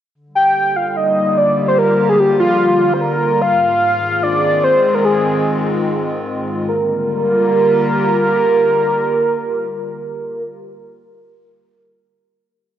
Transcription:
0.15 D3
0.27 G3
0.35 G5
0.48 A#3
0.76 F4 F5
0.90 F5
0.97 D#5
1.26 G4
1.38 D5
1.68 C5
1.78 A#4
2.09 G#4
2.19 G4
2.40 F4
2.94 C5
3.01 A#4
3.41 G#2 F5
3.66 G#4
3.71 D#3
3.97 C4
4.05 G#3
4.23 D5
4.64 C5
4.95 A#4
5.05 G#4
6.68 D3 A#4
6.74 G3
6.80 A#3
6.86 F4
6.92 G4

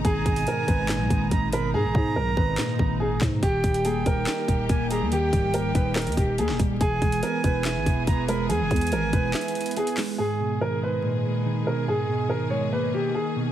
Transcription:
Already playing: B2 D#3 G#3 A#3 D#4 A#5
0.05 G#1 G#2 G#4 G#5, kick, closed hi-hat
0.26 G#1 B2, kick, closed hi-hat
0.36 closed hi-hat
0.47 D#3 A#4, closed hi-hat
0.68 G#1 G#3 B4, kick, closed hi-hat
0.89 A#2, snare, clap, closed hi-hat
1.00 B1
1.10 G#1, kick, closed hi-hat
1.31 G#1 D#3 A#5, kick, closed hi-hat
1.53 B2 A#4 B5, closed hi-hat
1.74 G#2 G#4 A#5
1.84 G#1
1.95 G#2 B2, kick
2.16 B1 D#3 A#4
2.37 G#1 G#3 B4, kick
2.58 A#2, snare, clap
2.79 G#1, kick
3.00 D#3 G#4
3.21 G#2 B2, kick, snare, clap
3.43 D#1 D#3 A#3 G4 G5, kick, closed hi-hat
3.64 D#1 G3, kick, closed hi-hat
3.74 closed hi-hat
3.85 A#3 G#4, closed hi-hat
4.06 D#1 D#4 A#4, kick, closed hi-hat
4.27 D#5, snare, clap, closed hi-hat
4.48 D#1, kick, closed hi-hat
4.69 D#1 A#3 G#5, kick, closed hi-hat
4.90 G3 G#4 A#5, closed hi-hat
5.01 D#2
5.12 D#3 G4 G5, closed hi-hat
5.33 C#1 G3, kick, closed hi-hat
5.54 A#3 A#4, closed hi-hat
5.74 D#1 D#4 B4, kick, closed hi-hat
5.96 A#4 D#5, snare, clap, closed hi-hat
6.01 closed hi-hat
6.07 D#2, closed hi-hat
6.12 closed hi-hat
6.17 D#1 G4, kick, closed hi-hat
6.38 D#2 A#3 G#4, closed hi-hat
6.49 D#1, snare
6.59 D#1 G3, kick, closed hi-hat
6.80 E1 E3 B3 G#4 G#5, kick, closed hi-hat
7.02 E1 G#3, kick, closed hi-hat
7.12 closed hi-hat
7.23 B3 A#4, closed hi-hat
7.44 E1 E4 B4, kick, closed hi-hat
7.65 E5, snare, clap, closed hi-hat
7.76 G#1
7.86 E1, kick, closed hi-hat
8.07 E1 B3 A#5, kick, closed hi-hat
8.28 G#3 A#4 B5, closed hi-hat
8.49 E2 E3 G#4 G#5, closed hi-hat
8.60 E1
8.71 E2 G#3, kick, closed hi-hat
8.76 closed hi-hat
8.81 closed hi-hat
8.87 closed hi-hat
8.92 G#1 B3 A#4, closed hi-hat
9.13 E1 E4 B4, kick, closed hi-hat
9.34 E5, snare, clap, closed hi-hat
9.41 closed hi-hat
9.48 closed hi-hat
9.55 closed hi-hat
9.61 closed hi-hat
9.66 closed hi-hat
9.71 closed hi-hat
9.76 B3 G#4, closed hi-hat
9.87 closed hi-hat
9.97 G#3, snare, clap, open hi-hat
10.18 G#2 D#3 G#3 G#4
10.40 B2
10.61 D#3 A#4
10.82 G#3 B4
11.03 A#2
11.45 D#3
11.67 B2 A#4
11.88 G#2 G#4
12.09 B2
12.29 D#3 A#4
12.50 G#3 C#5
12.72 A#3 B4
12.94 G4
13.14 D#3 G#4
13.36 B2

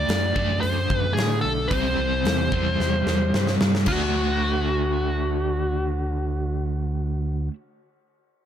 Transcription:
Already playing: D3 A3 D4 D5
0.08 F#2, snare, open hi-hat
0.35 F#2 D3 A3 D4, kick
0.61 F#2 C5, open hi-hat
0.90 F#2, kick
0.98 B4
1.13 A2 G#4
1.17 snare, open hi-hat
1.41 B1 A4
1.68 C2 C3 C5, kick, open hi-hat
1.72 G3 C4
1.98 C2
2.24 E2, snare, open hi-hat
2.52 E2 C3 G3 C4, kick
2.79 E2, snare
3.06 E2, snare
3.34 G2, snare
3.47 snare
3.61 G2, snare
3.75 snare
3.86 D2 D3 A3 F#4, kick, crash
3.91 D4

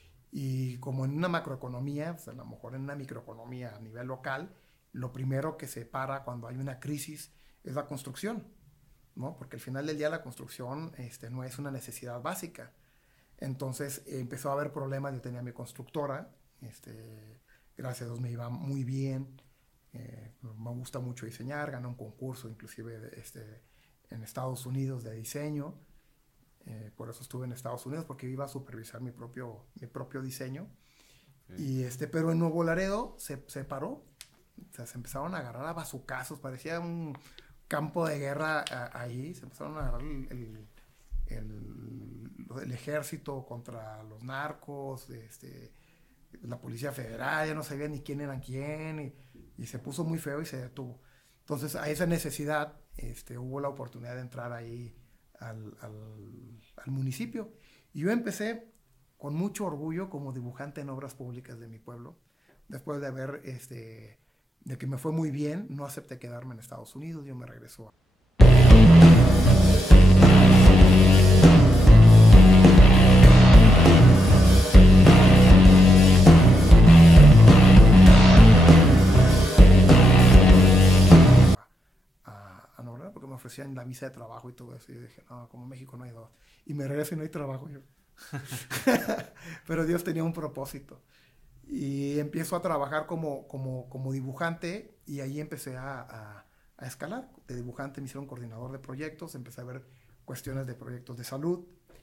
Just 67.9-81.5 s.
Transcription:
68.40 B0 B1, kick, open hi-hat
68.70 A1 A2, kick, open hi-hat
68.85 E1 E2
69.01 snare, open hi-hat
69.15 B0 B1
69.31 open hi-hat
69.45 B0 B1
69.61 open hi-hat
69.91 F#1 F#2, kick, open hi-hat
70.21 B0 B1, snare, open hi-hat
70.51 open hi-hat
70.66 F#1 F#2, kick
70.81 kick, open hi-hat
71.12 open hi-hat
71.42 E1 E2, snare, open hi-hat
71.57 B0 B1
71.73 open hi-hat
71.87 A1 A2, kick
72.03 open hi-hat
72.33 F#1 F#2, kick, open hi-hat
72.63 snare, open hi-hat
72.78 B0 B1, kick
72.93 open hi-hat
73.23 B0 B1, kick, crash
73.54 A1 A2, kick, open hi-hat
73.68 E1 E2
73.84 snare, open hi-hat
73.99 B1
74.15 open hi-hat
74.29 B0 B1
74.44 open hi-hat
74.74 F#1 F#2, kick, open hi-hat
75.04 B0 B1, snare, open hi-hat
75.36 open hi-hat
75.50 F#1 F#2, kick
75.65 kick, open hi-hat
75.96 open hi-hat
76.25 E1 E2, snare, open hi-hat
76.40 B0 B1
76.56 open hi-hat
76.71 A1 A2, kick
76.86 E1 E2, open hi-hat
77.16 D1 D2, kick, open hi-hat
77.31 A1 A2
77.46 B0 B1, snare, open hi-hat
77.77 A1 A2, kick, open hi-hat
77.92 F#1 F#2
78.06 B0 B1, kick, crash
78.37 A1 A2, kick, open hi-hat
78.53 E1 E2
78.67 snare, open hi-hat
78.83 B0 B1
78.97 open hi-hat
79.14 B0 B1
79.27 open hi-hat
79.58 F#1 F#2, kick, open hi-hat
79.88 B0 B1, snare, open hi-hat
80.19 open hi-hat
80.33 F#1 F#2, kick
80.50 kick, open hi-hat
80.81 open hi-hat
81.10 E1 E2, snare, open hi-hat
81.25 B0 B1
81.41 open hi-hat

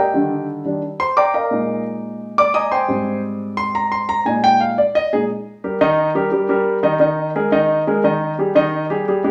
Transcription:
Already playing: D5 D#5 G5
0.00 G4
0.14 D3 D#3 G3
0.65 D#3 G3 D4
1.00 C5 C6
1.17 D5 G5 A#5 D6
1.34 A#4 D#5 F5 A#5
1.51 A#2 G#3 D#4
2.38 D5 D6
2.54 D#5 G#5 A#5 D#6
2.71 C5 G5 G#5 C6
2.88 G#2 G3 C4
3.57 C6
3.75 A#5
3.92 C6
4.09 A#5
4.25 A#2 G#3 D#4 G#5
4.44 G5
4.60 F5
4.78 D5
4.95 D#5
5.13 A#2 G#3 D#4 G#4
5.64 G3 G4 A#4
5.81 D#3 D#4 D#5
6.15 G3 G4 A#4
6.32 G3 G4 A#4
6.49 G3 G4 A#4
6.83 D#3 D#4 D#5
7.00 D#3 D#4 D#5
7.36 G#3 G#4 A#4
7.52 D#3 D#4 D#5
7.87 G#3 G#4 A#4
8.04 D#3 D#4 D#5
8.38 G3 G4 G#4
8.55 D#3 D#4 D#5
8.90 G3 G4 G#4
9.08 G3 G4 G#4
9.24 G#3 G4 G#4

